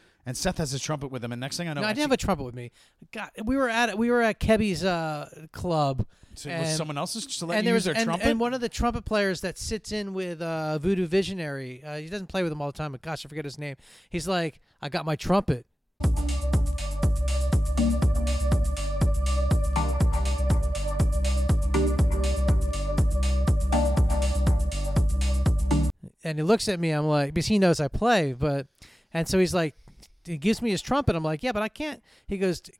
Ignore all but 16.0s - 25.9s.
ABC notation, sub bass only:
X:1
M:4/4
L:1/16
Q:1/4=121
K:Cm
V:1 name="Sub bass" clef=bass
C,,3 C,,3 G,,,3 C,,3 z C,,3 | C,,3 C,,3 G,,,3 C,,3 z C,,3 | C,,3 C,,3 G,,,3 C,,3 z C,,3 | C,,3 C,,3 G,,,3 C,,3 z C,,3 |
C,,3 C,,3 G,,,3 C,,3 z C,,3 |]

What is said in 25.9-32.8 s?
and he looks at me. I'm like, because he knows I play, but and so he's like, he gives me his trumpet. I'm like, yeah, but I can't. He goes,